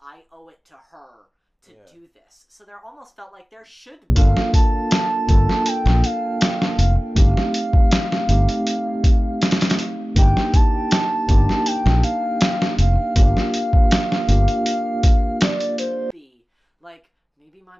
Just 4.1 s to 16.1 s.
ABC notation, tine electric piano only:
X:1
M:4/4
L:1/8
Q:1/4=80
K:Gm
V:1 name="Tine electric piano"
[B,DFA]3 [B,DFA]4- [B,DFA] | [A,CEG]3 [A,CEG]4- [A,CEG] | [B,DEG]3 [B,DEG]4- [B,DEG] | [B,DFG]3 [B,DFG]4- [B,DFG] |]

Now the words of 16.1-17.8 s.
be like maybe my